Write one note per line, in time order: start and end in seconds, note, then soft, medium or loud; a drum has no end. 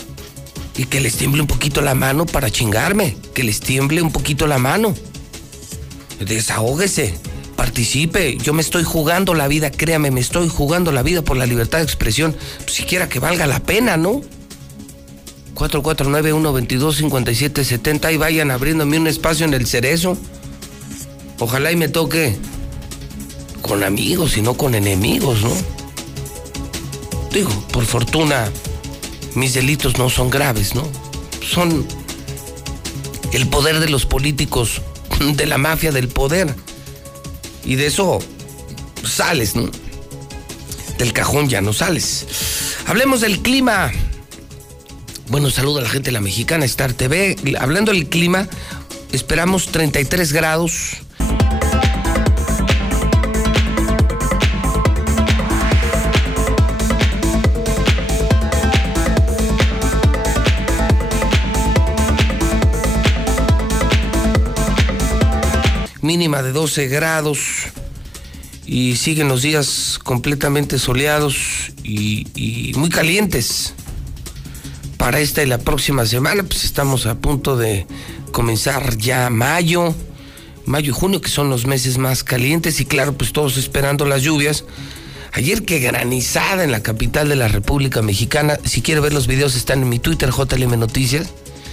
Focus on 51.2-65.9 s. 51.20 56.57 A3 medium
51.20 65.86 A4 medium
51.20 65.86 E5 medium
51.20 57.02 C6 medium
51.29 51.35 A1 medium
51.29 51.33 A4 medium
51.29 closed hi-hat medium
51.40 51.49 A3 loud
51.40 51.47 C4 loud
51.40 kick loud
51.40 cross-stick soft
51.40 closed hi-hat medium
51.51 51.57 D2 medium
51.51 51.57 E3 medium
51.51 51.58 A3 medium
51.51 closed hi-hat soft
51.61 51.67 D2 loud
51.61 51.68 E3 medium
51.61 51.69 A3 medium
51.61 51.73 C4 medium
51.61 cross-stick medium
51.61 open hi-hat loud
51.72 51.78 D2 medium
51.72 51.77 A3 loud
51.72 51.79 C4 medium
51.72 closed hi-hat medium
51.83 51.90 E3 medium
51.83 51.93 A3 medium
51.83 kick loud
51.83 clap loud
51.83 closed hi-hat medium
51.94 52.00 A1 medium
51.94 52.01 G3 medium
51.94 cross-stick soft
51.94 closed hi-hat soft
52.05 52.11 A1 loud
52.05 52.11 E3 medium
52.05 52.16 C4 medium
52.05 52.15 E4 loud
52.05 open hi-hat loud
52.15 52.21 A1 medium
52.15 52.22 E3 medium
52.15 52.26 A3 loud
52.15 cross-stick medium
52.15 closed hi-hat medium
52.26 52.34 A4 medium
52.26 kick loud
52.26 closed hi-hat medium
52.37 52.43 D2 medium
52.37 52.47 A#4 medium
52.37 open hi-hat medium
52.48 52.54 A1 loud
52.48 52.55 A3 medium
52.48 cross-stick soft
52.48 open hi-hat loud
52.59 52.65 A1 medium
52.59 52.66 G3 medium
52.59 closed hi-hat medium
52.69 52.80 A3 medium
52.69 kick loud
52.69 cross-stick medium
52.69 clap loud
52.69 closed hi-hat medium
52.80 52.86 A1 medium
52.80 52.87 G3 medium
52.80 52.88 G3 medium
52.91 52.97 A1 loud
52.91 52.98 G3 medium
52.91 52.98 C4 medium
52.91 open hi-hat loud
53.02 53.08 A1 medium
53.02 53.06 A4 medium
53.02 cross-stick soft
53.02 closed hi-hat medium
53.13 53.22 A3 loud
53.13 53.19 E4 loud
53.13 kick loud
53.13 closed hi-hat medium
53.23 53.29 A1 medium
53.23 53.30 A3 medium
53.23 53.31 A3 medium
53.23 cross-stick medium
53.23 closed hi-hat soft
53.34 53.40 A1 loud
53.34 53.41 A3 medium
53.34 open hi-hat loud
53.45 53.51 A1 medium
53.45 53.49 A3 loud
53.45 53.52 E4 medium
53.45 closed hi-hat medium
53.56 53.66 A3 medium
53.56 53.62 A3 medium
53.56 kick loud
53.56 cross-stick soft
53.56 clap loud
53.56 closed hi-hat medium
53.66 53.73 A1 medium
53.66 53.74 G3 medium
53.66 closed hi-hat soft
53.77 53.83 A1 loud
53.77 53.84 A3 medium
53.77 53.88 E4 loud
53.77 cross-stick medium
53.77 open hi-hat loud
53.88 53.94 A1 loud
53.88 53.95 A3 medium
53.88 53.98 A3 loud
53.88 closed hi-hat medium
53.99 54.06 A4 medium
53.99 kick loud
53.99 closed hi-hat medium
54.10 54.16 G1 medium
54.10 54.20 A#4 medium
54.10 cross-stick soft
54.10 closed hi-hat soft
54.20 54.26 G1 loud
54.20 54.28 A3 medium
54.20 54.27 C4 medium
54.20 open hi-hat loud
54.31 54.37 G1 medium
54.31 54.39 G3 medium
54.31 54.38 C4 medium
54.31 cross-stick medium
54.31 closed hi-hat medium
54.42 54.52 A3 medium
54.42 kick loud
54.42 clap loud
54.42 closed hi-hat medium
54.53 54.59 A1 medium
54.53 54.60 G3 medium
54.64 54.70 A1 loud
54.64 54.71 C4 medium
54.64 cross-stick soft
54.64 open hi-hat loud
54.74 54.80 A1 loud
54.74 54.79 A4 medium
54.74 closed hi-hat medium
54.85 54.95 A3 loud
54.85 54.92 E4 loud
54.85 kick loud
54.85 cross-stick medium
54.85 closed hi-hat medium
54.85 noise sweep medium
54.96 55.02 D2 medium
54.96 55.03 A3 medium
54.96 closed hi-hat soft
55.07 55.13 D2 loud
55.07 55.14 A3 medium
55.07 55.19 C4 loud
55.07 open hi-hat loud
55.18 55.24 D2 medium
55.18 55.22 A3 loud
55.18 55.24 E4 medium
55.18 cross-stick soft
55.18 closed hi-hat medium
55.28 55.39 A3 medium
55.28 55.35 A3 medium
55.28 kick loud
55.28 clap loud
55.28 closed hi-hat medium
55.39 55.45 A1 loud
55.39 55.47 G3 medium
55.39 cross-stick medium
55.39 closed hi-hat soft
55.50 55.56 A1 loud
55.50 55.62 G3 medium
55.50 55.57 A3 medium
55.50 55.60 E4 loud
55.50 open hi-hat loud
55.61 55.67 A1 medium
55.61 55.71 A3 loud
55.61 55.68 A3 medium
55.61 closed hi-hat medium
55.71 55.79 A4 medium
55.71 kick loud
55.71 cross-stick soft
55.71 closed hi-hat medium
55.82 55.88 D2 medium
55.82 55.93 A#4 medium
55.82 open hi-hat medium
55.93 55.99 A1 loud
55.93 56.00 A3 loud
55.93 cross-stick medium
55.93 open hi-hat loud
56.04 56.10 A1 medium
56.04 56.08 A3 medium
56.04 closed hi-hat medium
56.15 56.22 A4 loud
56.15 kick loud
56.15 clap loud
56.15 closed hi-hat medium
56.25 56.32 A1 medium
56.25 56.36 C4 medium
56.25 cross-stick soft
56.25 closed hi-hat soft
56.36 56.42 A1 loud
56.36 56.43 E3 medium
56.36 56.41 A3 medium
56.36 open hi-hat loud
56.47 56.53 A1 medium
56.47 56.54 E3 medium
56.47 56.51 A3 medium
56.47 cross-stick medium
56.47 closed hi-hat medium
56.58 56.67 A3 loud
56.58 65.86 A3 medium
56.58 56.65 E4 loud
56.58 kick loud
56.58 closed hi-hat medium
56.58 ride medium
56.69 56.75 A1 medium
56.69 56.75 A3 medium
56.69 56.76 A3 medium
56.69 cross-stick soft
56.69 closed hi-hat soft
56.79 56.85 A1 loud
56.79 56.87 A3 medium
56.79 56.86 A3 medium
56.79 open hi-hat loud
56.79 ride medium
56.90 56.96 A1 medium
56.90 57.00 A#3 medium
56.90 56.97 E4 medium
56.90 cross-stick medium
56.90 closed hi-hat medium
57.00 57.11 A3 medium
57.00 63.92 A5 medium
57.00 kick loud
57.00 clap loud
57.00 closed hi-hat medium
57.00 ride medium
57.12 57.18 A1 medium
57.12 57.19 G3 medium
57.12 closed hi-hat soft
57.23 57.29 A1 loud
57.23 57.29 A3 medium
57.23 57.33 E4 loud
57.23 cross-stick soft
57.23 open hi-hat loud
57.23 ride medium
57.33 57.39 A1 medium
57.33 57.44 A3 loud
57.33 57.40 A3 medium
57.33 closed hi-hat medium
57.44 57.52 A4 medium
57.44 kick loud
57.44 cross-stick medium
57.44 closed hi-hat medium
57.44 ride medium
57.55 57.61 G1 medium
57.55 57.65 A#4 medium
57.55 closed hi-hat soft
57.66 57.72 G1 loud
57.66 57.73 A3 medium
57.66 57.73 C4 medium
57.66 open hi-hat loud
57.66 ride medium
57.77 57.83 G1 loud
57.77 57.84 G3 medium
57.77 57.83 C4 medium
57.77 cross-stick soft
57.77 closed hi-hat medium
57.87 57.98 A3 medium
57.87 kick loud
57.87 clap loud
57.87 closed hi-hat medium
57.87 ride medium
57.98 58.04 A1 medium
57.98 58.06 G3 medium
57.98 cross-stick medium
58.09 58.15 A1 loud
58.09 58.16 C4 medium
58.09 open hi-hat loud
58.09 ride medium
58.20 58.26 A1 medium
58.20 58.24 A4 medium
58.20 closed hi-hat medium
58.30 58.40 A3 loud
58.30 58.37 C4 loud
58.30 kick loud
58.30 cross-stick soft
58.30 closed hi-hat medium
58.30 ride medium
58.41 58.47 D2 medium
58.41 58.48 E3 medium
58.41 58.49 A3 medium
58.41 closed hi-hat soft
58.52 58.58 D2 loud
58.52 58.59 E3 medium
58.52 58.59 A3 medium
58.52 58.64 C4 medium
58.52 cross-stick medium
58.52 open hi-hat loud
58.52 ride medium
58.63 58.69 D2 loud
58.63 58.73 A#3 medium
58.63 58.70 C4 medium
58.63 closed hi-hat medium
58.74 58.80 E3 medium
58.74 58.84 A3 medium
58.74 kick loud
58.74 clap loud
58.74 closed hi-hat medium
58.74 ride medium
58.84 58.90 A1 medium
58.84 58.92 G3 medium
58.84 cross-stick soft
58.84 closed hi-hat soft
58.95 59.01 A1 loud
58.95 59.02 E3 medium
58.95 59.07 C4 medium
58.95 59.06 E4 loud
58.95 open hi-hat loud
58.95 ride medium
59.06 59.12 A1 medium
59.06 59.13 E3 medium
59.06 59.16 A3 loud
59.06 cross-stick medium
59.06 closed hi-hat medium
59.17 59.24 A4 medium
59.17 kick loud
59.17 closed hi-hat medium
59.17 ride medium
59.28 59.34 D2 medium
59.28 59.38 A#4 medium
59.28 open hi-hat medium
59.38 59.44 A1 loud
59.38 59.46 A3 medium
59.38 cross-stick soft
59.38 open hi-hat loud
59.38 ride medium
59.49 59.55 A1 medium
59.49 59.57 G3 medium
59.49 closed hi-hat medium
59.60 59.70 A3 medium
59.60 kick loud
59.60 cross-stick medium
59.60 clap loud
59.60 closed hi-hat medium
59.60 ride medium
59.71 59.77 A1 medium
59.71 59.78 G3 medium
59.82 59.88 A1 loud
59.82 59.89 G3 medium
59.82 59.89 C4 medium
59.82 open hi-hat loud
59.82 ride medium
59.92 59.98 A1 loud
59.92 59.97 A4 medium
59.92 cross-stick soft
59.92 closed hi-hat medium
60.03 60.13 A3 loud
60.03 60.10 D4 loud
60.03 kick loud
60.03 closed hi-hat medium
60.03 ride medium
60.14 60.20 A1 medium
60.14 60.21 E3 medium
60.14 60.21 A3 medium
60.14 cross-stick medium
60.14 closed hi-hat soft
60.25 60.31 A1 loud
60.25 60.32 E3 medium
60.25 60.32 A3 medium
60.25 open hi-hat loud
60.25 ride medium
60.36 60.42 A1 medium
60.36 60.46 A#3 medium
60.36 60.42 D4 medium
60.36 closed hi-hat medium
60.46 60.53 E3 medium
60.46 60.57 A3 medium
60.46 kick loud
60.46 cross-stick soft
60.46 clap loud
60.46 closed hi-hat medium
60.46 ride medium
60.57 60.63 A1 medium
60.57 60.64 G3 medium
60.57 closed hi-hat soft
60.68 60.74 A1 loud
60.68 60.75 E3 medium
60.68 60.78 E4 loud
60.68 cross-stick medium
60.68 open hi-hat loud
60.68 ride medium
60.79 60.85 A1 medium
60.79 60.85 E3 medium
60.79 60.89 A3 loud
60.79 closed hi-hat medium
60.90 60.97 A4 medium
60.90 kick loud
60.90 closed hi-hat medium
60.90 ride medium
61.00 61.06 G1 medium
61.00 61.11 A#4 medium
61.00 cross-stick soft
61.00 closed hi-hat soft
61.11 61.17 G1 loud
61.11 61.18 A3 medium
61.11 61.18 C4 medium
61.11 open hi-hat loud
61.11 ride medium
61.22 61.28 G1 medium
61.22 61.29 G3 medium
61.22 61.29 C4 medium
61.22 cross-stick medium
61.22 closed hi-hat medium
61.33 61.43 A3 medium
61.33 kick loud
61.33 clap loud
61.33 closed hi-hat medium
61.33 ride medium
61.43 61.49 A1 medium
61.43 61.51 G3 medium
61.54 61.60 A1 loud
61.54 61.62 C4 medium
61.54 cross-stick soft
61.54 open hi-hat loud
61.54 ride medium
61.65 61.71 A1 medium
61.65 61.69 A4 medium
61.65 closed hi-hat medium
61.76 61.85 A3 loud
61.76 61.83 E4 loud
61.76 kick loud
61.76 cross-stick medium
61.76 closed hi-hat medium
61.76 ride medium
61.87 61.93 D2 medium
61.87 61.93 A3 medium
61.87 61.94 A3 medium
61.87 closed hi-hat soft
61.97 62.03 D2 loud
61.97 62.04 A3 medium
61.97 62.05 A3 medium
61.97 62.09 C4 medium
61.97 open hi-hat loud
61.97 ride medium
62.08 62.14 D2 medium
62.08 62.18 A#3 medium
62.08 62.15 D4 medium
62.08 cross-stick soft
62.08 closed hi-hat medium
62.19 62.26 A3 medium
62.19 62.29 A3 medium
62.19 kick loud
62.19 clap loud
62.19 closed hi-hat medium
62.19 ride medium
62.30 62.36 A1 medium
62.30 62.37 G3 medium
62.30 cross-stick medium
62.30 closed hi-hat soft
62.41 62.47 A1 loud
62.41 62.52 G3 medium
62.41 62.47 A3 medium
62.41 62.51 E4 loud
62.41 open hi-hat loud
62.41 ride medium
62.51 62.57 A1 loud
62.51 62.62 A3 loud
62.51 62.58 A3 medium
62.51 closed hi-hat medium
62.62 62.70 A4 medium
62.62 kick loud
62.62 cross-stick soft
62.62 closed hi-hat medium
62.62 ride medium
62.73 62.79 A1 medium
62.73 62.83 A#4 medium
62.73 open hi-hat medium
62.84 62.90 A1 loud
62.84 62.94 A3 medium
62.84 cross-stick medium
62.84 open hi-hat loud
62.84 ride medium
62.95 63.01 A1 medium
62.95 62.99 G3 medium
62.95 closed hi-hat medium
63.05 63.16 A4 medium
63.05 kick loud
63.05 clap loud
63.05 closed hi-hat medium
63.05 ride medium
63.16 63.22 A1 medium
63.16 63.23 A#3 loud
63.16 cross-stick soft
63.27 63.33 A1 loud
63.27 63.34 E3 medium
63.27 63.37 C4 loud
63.27 open hi-hat loud
63.27 ride medium
63.38 63.44 A1 medium
63.38 63.45 E3 medium
63.38 63.48 C4 medium
63.38 cross-stick medium
63.38 closed hi-hat medium
63.48 63.58 A3 loud
63.48 63.55 E4 loud
63.48 kick loud
63.48 closed hi-hat medium
63.48 ride medium
63.59 63.65 A1 medium
63.59 63.66 A3 medium
63.59 63.67 A3 medium
63.59 cross-stick soft
63.59 closed hi-hat soft
63.70 63.76 A1 loud
63.70 63.77 A3 medium
63.70 open hi-hat loud
63.70 ride medium
63.81 63.87 A1 medium
63.81 63.91 A#3 medium
63.81 63.88 E4 medium
63.81 cross-stick medium
63.81 closed hi-hat medium
63.90 64.02 A3 medium
63.90 63.98 A3 medium
63.90 65.86 D6 loud
63.90 kick loud
63.90 clap loud
63.90 closed hi-hat medium
63.90 ride medium
64.02 64.08 A1 loud
64.02 64.10 G3 medium
64.02 closed hi-hat soft
64.13 64.19 A1 loud
64.13 64.20 A3 medium
64.13 64.24 E4 loud
64.13 cross-stick soft
64.13 open hi-hat loud
64.13 ride medium
64.24 64.30 A1 medium
64.24 64.34 A3 loud
64.24 64.31 A3 medium
64.24 closed hi-hat medium
64.35 64.42 A4 medium
64.35 kick loud
64.35 cross-stick medium
64.35 closed hi-hat medium
64.35 ride medium
64.46 64.52 G1 medium
64.46 64.56 A#4 medium
64.46 closed hi-hat soft
64.56 64.62 G1 loud
64.56 64.64 A3 medium
64.56 64.63 C4 medium
64.56 open hi-hat loud
64.56 ride medium
64.67 64.73 G1 medium
64.67 64.75 G3 medium
64.67 64.74 C4 medium
64.67 cross-stick soft
64.67 closed hi-hat medium
64.78 64.88 A3 medium
64.78 kick loud
64.78 clap loud
64.78 closed hi-hat medium
64.78 ride medium
64.89 64.95 A1 medium
64.89 64.96 G3 medium
64.89 cross-stick medium
65.00 65.06 A1 loud
65.00 65.07 C4 medium
65.00 open hi-hat loud
65.00 ride medium
65.10 65.16 A1 medium
65.10 65.15 A4 medium
65.10 closed hi-hat medium
65.21 65.31 A3 loud
65.21 65.28 C4 loud
65.21 kick loud
65.21 cross-stick soft
65.21 closed hi-hat medium
65.21 ride medium
65.32 65.38 D2 medium
65.32 65.39 E3 medium
65.32 65.39 A3 medium
65.32 closed hi-hat soft
65.43 65.49 D2 loud
65.43 65.50 E3 medium
65.43 65.50 A3 medium
65.43 65.55 C4 medium
65.43 cross-stick medium
65.43 open hi-hat loud
65.43 ride medium
65.54 65.60 D2 medium
65.54 65.64 A#3 medium
65.54 65.60 C4 medium
65.54 closed hi-hat medium
65.64 65.71 E3 medium
65.64 kick loud
65.64 clap loud
65.64 closed hi-hat medium
65.64 ride medium
65.75 65.81 A1 medium
65.75 65.82 G3 medium
65.75 cross-stick soft
65.75 closed hi-hat soft